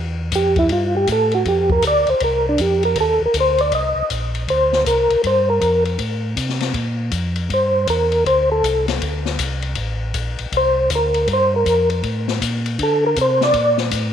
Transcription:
0.00 0.31 E2 medium
0.32 0.69 F2 medium
0.32 0.57 G4 medium
0.32 kick soft
0.32 hi-hat pedal medium
0.32 ride medium
0.56 0.71 E4 medium
0.56 kick soft
0.56 ride soft
0.69 1.07 G2 medium
0.69 0.95 F4 medium
0.69 kick soft
0.69 ride medium
0.96 1.09 G4 medium
1.07 1.45 A2 medium
1.07 kick soft
1.07 hi-hat pedal medium
1.07 ride medium
1.12 1.34 A4 loud
1.31 1.47 F#4 medium
1.31 ride soft
1.45 1.83 F2 medium
1.45 1.71 G4 medium
1.45 kick soft
1.45 ride medium
1.70 1.85 A#4 medium
1.70 kick medium
1.82 2.06 D2 medium
1.82 kick soft
1.82 hi-hat pedal medium
1.82 ride medium
1.87 2.09 D5 medium
2.07 2.15 D2 soft
2.07 2.22 C5 medium
2.07 ride soft
2.20 2.58 C2 medium
2.20 2.46 A#4 medium
2.20 kick soft
2.20 ride medium
2.49 2.61 D4 medium
2.58 2.96 F2 medium
2.58 2.84 G4 medium
2.58 kick soft
2.58 hi-hat pedal soft
2.58 ride medium
2.83 2.98 A#4 loud
2.83 ride soft
2.96 3.19 D#2 medium
2.96 kick soft
2.96 ride medium
3.01 3.22 A4 medium
3.20 3.28 D#2 soft
3.25 3.37 A#4 medium
3.34 3.71 D2 medium
3.34 kick soft
3.34 hi-hat pedal medium
3.34 ride medium
3.40 3.61 C5 medium
3.58 3.73 D5 loud
3.58 ride soft
3.72 3.94 C2 medium
3.72 4.09 D#5 medium
3.72 kick soft
3.72 ride medium
3.95 4.03 C2 soft
4.10 4.47 A#1 loud
4.10 kick soft
4.10 hi-hat pedal soft
4.10 ride medium
4.35 ride soft
4.48 4.85 D2 medium
4.48 4.84 C5 medium
4.48 kick soft
4.48 ride medium
4.73 snare soft
4.85 5.08 C2 medium
4.85 5.22 A#4 medium
4.85 kick soft
4.85 hi-hat pedal medium
4.85 ride medium
5.10 5.17 C2 soft
5.10 ride soft
5.23 5.60 G2 medium
5.23 5.49 C5 loud
5.23 kick soft
5.23 ride medium
5.50 5.84 A#4 loud
5.61 5.98 F2 loud
5.61 kick soft
5.61 hi-hat pedal soft
5.61 ride medium
5.85 ride soft
5.99 6.36 A2 medium
5.99 kick soft
5.99 ride medium
6.37 6.73 C3 medium
6.37 kick soft
6.37 hi-hat pedal medium
6.37 ride medium
6.49 snare soft
6.60 snare soft
6.60 ride soft
6.74 7.11 A#2 medium
6.74 kick soft
6.74 ride medium
7.11 7.49 F2 medium
7.11 kick soft
7.11 hi-hat pedal soft
7.11 ride medium
7.36 ride soft
7.50 7.87 G2 medium
7.50 kick soft
7.50 ride medium
7.54 7.87 C5 medium
7.87 8.24 E2 medium
7.87 8.24 A#4 medium
7.87 kick soft
7.87 hi-hat pedal medium
7.87 ride medium
8.12 ride soft
8.26 8.62 D2 medium
8.26 8.50 C5 loud
8.26 kick soft
8.26 ride medium
8.52 8.86 A4 medium
8.63 9.00 C2 medium
8.63 kick soft
8.63 hi-hat pedal soft
8.63 ride medium
8.88 snare medium
8.88 ride soft
9.02 9.38 D2 medium
9.02 kick soft
9.02 ride medium
9.26 snare soft
9.39 9.76 C2 medium
9.39 kick soft
9.39 hi-hat pedal medium
9.39 ride medium
9.62 ride soft
9.75 10.13 A1 medium
9.75 kick soft
9.75 ride medium
10.14 10.37 A#1 loud
10.14 kick soft
10.14 hi-hat pedal soft
10.14 ride medium
10.38 10.46 A#1 soft
10.38 ride soft
10.52 10.89 C2 medium
10.52 kick soft
10.52 ride medium
10.57 10.90 C5 loud
10.90 11.27 D2 medium
10.90 kick soft
10.90 hi-hat pedal medium
10.90 ride medium
10.95 11.28 A#4 medium
11.14 ride soft
11.27 11.64 G2 medium
11.27 kick soft
11.27 ride medium
11.33 11.54 C5 loud
11.56 11.89 A#4 medium
11.66 12.03 F2 loud
11.66 kick soft
11.66 hi-hat pedal medium
11.66 ride medium
11.90 ride soft
12.03 12.40 A2 medium
12.03 kick soft
12.03 ride medium
12.28 snare soft
12.42 12.78 A#2 medium
12.42 kick soft
12.42 hi-hat pedal medium
12.42 ride medium
12.66 ride medium
12.78 13.16 D3 medium
12.78 kick soft
12.78 ride medium
12.83 13.05 A4 medium
13.06 13.18 A#4 medium
13.16 13.54 C3 medium
13.16 kick soft
13.16 hi-hat pedal medium
13.16 ride medium
13.21 13.43 C5 medium
13.41 13.78 D5 loud
13.41 snare medium
13.54 13.91 A#2 medium
13.54 kick soft
13.54 ride medium
13.78 snare soft
13.91 14.12 A2 loud
13.91 kick soft
13.91 hi-hat pedal medium
13.91 ride medium

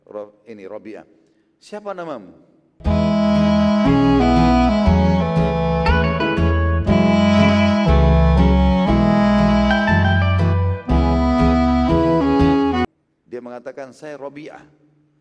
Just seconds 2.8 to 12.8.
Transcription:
2.84 3.65 E2 medium
2.84 3.07 E3 medium
2.84 3.87 G#3 loud
2.84 3.08 B3 medium
2.84 3.08 D#4 medium
2.84 3.88 E4 medium
2.84 3.08 G#4 medium
3.35 3.47 E3 medium
3.35 3.47 B3 medium
3.35 3.47 D#4 medium
3.35 3.48 G#4 medium
3.85 4.66 B1 medium
3.85 4.08 E3 medium
3.85 4.08 B3 medium
3.85 4.21 C#4 loud
3.85 4.08 D#4 medium
3.85 4.08 G#4 medium
3.85 4.22 G#4 medium
4.19 4.83 E3 medium
4.19 4.83 G#3 medium
4.19 4.83 B3 medium
4.19 4.71 B3 loud
4.19 4.83 E4 medium
4.19 4.70 E4 medium
4.19 4.83 D#5 medium
4.36 4.48 E3 medium
4.36 4.48 B3 medium
4.36 4.48 D#4 medium
4.36 4.48 G#4 medium
4.70 4.88 G#3 medium
4.70 4.88 E4 medium
4.85 5.26 E2 medium
4.85 5.08 E3 medium
4.85 5.23 F#3 medium
4.85 5.08 A3 medium
4.85 5.22 C#4 medium
4.85 5.09 C#4 medium
4.85 5.09 G#4 medium
5.20 6.21 E3 medium
5.20 6.20 A3 medium
5.36 5.79 C#2 medium
5.36 5.48 E3 medium
5.36 5.48 A3 medium
5.36 5.48 C#4 medium
5.36 5.49 G#4 medium
5.86 6.29 D#2 medium
5.86 6.09 E3 medium
5.86 6.09 A3 medium
5.86 6.10 C#4 medium
5.86 6.10 G#4 medium
5.86 6.02 B4 loud
6.04 6.20 C#5 medium
6.19 6.83 E3 medium
6.19 6.83 G#3 medium
6.19 6.83 A3 medium
6.19 6.84 C#4 medium
6.19 6.84 E4 medium
6.19 6.36 B4 medium
6.37 6.80 E2 medium
6.37 6.49 E3 medium
6.37 6.49 A3 medium
6.37 6.49 C#4 medium
6.37 6.49 G#4 medium
6.37 6.77 C#5 medium
6.86 7.67 F#2 medium
6.86 7.09 C#3 medium
6.86 8.27 E3 medium
6.86 7.10 E3 medium
6.86 8.27 F#3 medium
6.86 7.87 G#3 loud
6.86 7.10 A3 medium
6.86 8.27 C#4 medium
6.86 7.10 C#4 medium
6.86 8.27 E4 medium
6.86 7.90 E4 loud
6.86 7.10 F#4 medium
7.37 7.49 C#3 medium
7.37 7.49 E3 medium
7.37 7.49 A3 medium
7.37 7.49 C#4 medium
7.37 7.50 F#4 medium
7.86 8.68 C#2 medium
7.86 8.10 C#3 medium
7.86 8.38 E3 medium
7.86 8.10 E3 medium
7.86 8.10 A3 medium
7.86 8.41 A3 medium
7.86 8.10 C#4 medium
7.86 8.10 F#4 medium
8.37 8.49 C#3 medium
8.37 8.49 E3 medium
8.37 8.88 F#3 medium
8.37 8.49 A3 medium
8.37 8.50 C#4 medium
8.37 8.90 C#4 medium
8.37 8.50 F#4 medium
8.87 9.68 B1 medium
8.87 9.10 B2 medium
8.87 9.17 E3 medium
8.87 9.10 E3 medium
8.87 9.17 F#3 medium
8.87 10.38 G#3 loud
8.87 9.17 A3 medium
8.87 9.11 A3 medium
8.87 9.17 B3 medium
8.87 9.18 E4 medium
8.87 10.39 E4 medium
8.87 9.11 E4 medium
8.87 9.11 F#4 medium
9.38 9.50 B2 medium
9.38 9.50 E3 medium
9.38 9.50 A3 medium
9.38 9.50 E4 medium
9.38 9.50 F#4 medium
9.71 9.87 G5 medium
9.87 10.69 F#2 medium
9.87 10.11 B2 medium
9.87 10.11 E3 medium
9.87 10.11 A3 medium
9.87 10.11 E4 medium
9.87 10.12 F#4 medium
9.87 10.04 A5 medium
10.05 10.21 G5 medium
10.22 10.38 D5 medium
10.38 10.50 B2 medium
10.38 10.51 E3 medium
10.38 10.51 A3 medium
10.38 10.51 E4 medium
10.38 10.51 F#4 medium
10.38 10.79 B4 medium
10.88 11.29 C#2 medium
10.88 12.29 C#3 medium
10.88 11.12 C#3 medium
10.88 11.12 E3 medium
10.88 12.29 G#3 medium
10.88 11.90 B3 medium
10.88 12.29 B3 medium
10.88 11.12 B3 medium
10.88 12.30 C#4 medium
10.88 11.12 C#4 medium
10.88 12.30 E4 medium
10.88 11.91 E4 medium
10.88 11.12 G#4 medium
11.38 11.82 C#2 medium
11.38 11.51 C#3 medium
11.38 11.51 E3 medium
11.38 11.51 B3 medium
11.38 11.51 C#4 medium
11.38 11.51 G#4 medium
11.88 12.32 D#2 medium
11.88 12.12 C#3 medium
11.88 12.12 E3 medium
11.88 12.12 B3 medium
11.88 12.12 C#4 medium
11.88 12.22 E4 medium
11.88 12.12 G#4 medium
11.88 12.23 B4 medium
12.21 12.72 C#4 medium
12.21 12.73 G#4 medium
12.39 12.82 E2 medium
12.39 12.51 C#3 medium
12.39 12.52 E3 medium
12.39 12.52 B3 medium
12.39 12.52 C#4 medium
12.39 12.52 G#4 medium
12.73 12.85 B3 medium
12.73 12.85 F#4 medium

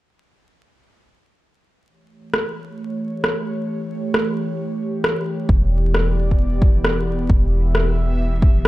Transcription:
1.89 8.68 E3 medium
1.89 5.46 A3 medium
1.89 8.68 G4 medium
1.89 5.46 C#5 medium
2.34 cross-stick medium
3.24 cross-stick medium
4.14 cross-stick loud
5.04 cross-stick loud
5.49 7.28 E1 medium
5.49 8.68 B3 medium
5.49 7.28 D5 medium
5.49 kick loud
5.94 cross-stick loud
6.31 kick medium
6.62 kick loud
6.85 cross-stick loud
7.29 8.65 E1 medium
7.29 8.68 E5 medium
7.29 kick loud
7.75 cross-stick loud
8.42 kick loud

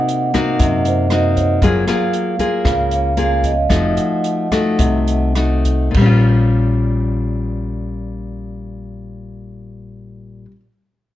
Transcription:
0.00 0.57 C3 soft
0.00 0.30 A#3 soft
0.00 0.30 D#4 soft
0.00 0.30 F#4 medium
0.00 0.63 D#5 medium
0.00 0.56 F#5 medium
0.09 closed hi-hat soft
0.34 1.06 A#3 medium
0.34 1.07 D#4 medium
0.34 1.07 F#4 medium
0.34 kick soft
0.34 cross-stick soft
0.34 closed hi-hat soft
0.59 1.58 F#2 medium
0.59 1.59 C3 soft
0.59 0.86 D#5 medium
0.59 kick medium
0.59 closed hi-hat medium
0.85 1.11 C5 medium
0.85 closed hi-hat soft
1.10 1.60 A#3 medium
1.10 1.60 D#4 medium
1.10 1.60 F#4 medium
1.10 1.37 D#5 medium
1.10 cross-stick soft
1.10 closed hi-hat soft
1.36 1.84 C#5 medium
1.36 kick soft
1.36 closed hi-hat soft
1.62 1.85 F#1 medium
1.62 2.62 F#3 soft
1.62 1.84 A#3 soft
1.62 1.84 F4 medium
1.62 1.84 G#4 medium
1.62 kick medium
1.62 closed hi-hat soft
1.88 2.35 A#3 medium
1.88 2.35 F4 medium
1.88 2.35 G#4 medium
1.88 2.61 F5 medium
1.88 cross-stick medium
1.88 closed hi-hat soft
2.13 closed hi-hat soft
2.39 3.13 A#3 medium
2.39 3.13 F4 medium
2.39 3.13 G#4 medium
2.39 kick soft
2.39 closed hi-hat soft
2.65 3.66 C#2 medium
2.65 3.67 C#3 soft
2.65 2.91 F5 medium
2.65 kick medium
2.65 cross-stick medium
2.65 closed hi-hat soft
2.91 3.17 C#5 medium
2.91 closed hi-hat soft
3.17 3.51 A#3 medium
3.17 3.51 F4 soft
3.17 3.51 G#4 medium
3.17 3.43 F5 medium
3.17 closed hi-hat soft
3.43 3.93 D#5 medium
3.43 kick soft
3.43 closed hi-hat soft
3.69 3.95 F1 medium
3.69 4.76 F3 medium
3.69 4.47 A3 soft
3.69 4.47 D#4 soft
3.69 4.47 F#4 soft
3.69 kick medium
3.69 cross-stick medium
3.69 closed hi-hat medium
3.97 4.75 F#5 soft
3.97 closed hi-hat soft
4.24 closed hi-hat soft
4.51 5.32 A3 medium
4.51 5.32 D#4 medium
4.51 5.32 F#4 medium
4.51 kick soft
4.51 cross-stick medium
4.51 closed hi-hat soft
4.78 5.91 C2 medium
4.78 5.90 C3 soft
4.78 kick medium
4.78 closed hi-hat medium
5.07 closed hi-hat soft
5.35 5.93 A3 soft
5.35 5.93 D#4 soft
5.35 5.93 F#4 medium
5.35 cross-stick soft
5.35 closed hi-hat soft
5.65 kick soft
5.65 closed hi-hat soft
5.91 10.45 A#1 medium
5.91 10.45 A#2 soft
5.91 kick medium
5.91 crash soft
5.97 10.51 G3 medium
6.01 10.55 C#4 medium
6.06 10.60 F4 medium

